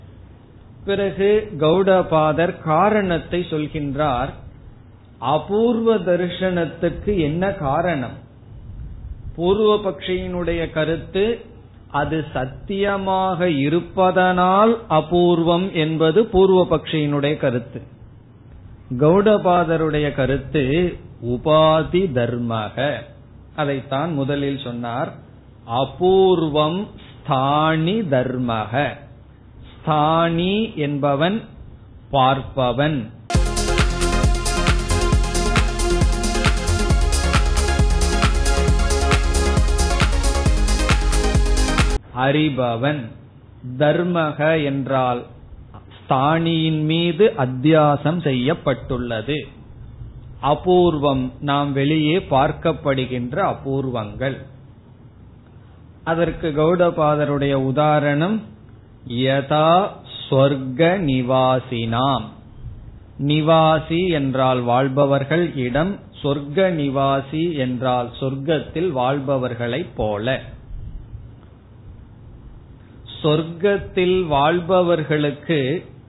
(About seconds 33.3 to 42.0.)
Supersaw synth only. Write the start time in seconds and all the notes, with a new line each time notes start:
33.35 G#4 C5
33.46 F4
33.57 F4
33.68 G#4 C5
33.79 F4
33.90 F4
34.01 F4
34.12 C5 D#5
34.24 F4
34.35 F4
34.46 F4
34.57 C5 D#5
34.68 F4
34.79 F4
34.90 G#4 C5
35.01 F4
35.12 F4
35.24 G#4 C5
35.35 F4
35.46 F4
35.57 G#4 C5
35.68 F4
35.79 F4
35.90 F4
36.01 G#4 C5
36.12 F4
36.23 F4
36.35 G#4 C5
36.46 F4
36.57 G#4 C5
36.68 F4
36.79 F4
36.90 C#5 F5
37.01 G#4
37.12 G#4
37.23 C#5 F5
37.35 G#4
37.46 G#4
37.57 G#4
37.68 F5 G#5
37.79 G#4
37.90 G#4
38.01 G#4
38.12 F5 G#5
38.23 G#4
38.35 G#4
38.46 F5 G#5
38.57 G#4
38.68 G#4
38.79 C#5 F5
38.90 G#4
39.01 G#4
39.12 C#5 F5
39.24 G#4
39.35 G#4
39.46 G#4
39.57 C5 D#5
39.68 G#4
39.79 G#4
39.90 F4 C#5
40.01 G#4
40.12 C#4 A#4
40.24 G#4
40.35 G#4
40.46 C5 D#5
40.57 G#4
40.68 G#4
40.79 C5 D#5
40.90 G#4
41.01 G#4
41.12 G#4
41.24 D#5 G5
41.35 G#4
41.46 G#4
41.57 G#4
41.68 D#5 G5
41.79 G#4
41.90 G#4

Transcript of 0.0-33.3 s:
பிறகு கௌடபாதர் காரணத்தை சொல்கின்றார் அபூர்வ தரிசனத்துக்கு என்ன காரணம்? பூர்வ பக்ஷியினுடைய கருத்து அது சத்தியமாக இருப்பதனால் அபூர்வம் என்பது பூர்வ பக்ஷியினுடைய கருத்து. கௌடபாதருடைய கருத்து உபாதி தர்மக. அதைத்தான் முதலில் சொன்னார். அபூர்வம் ஸ்தானி தர்மக. ஸ்தானி என்பவன் பார்ப்பவன்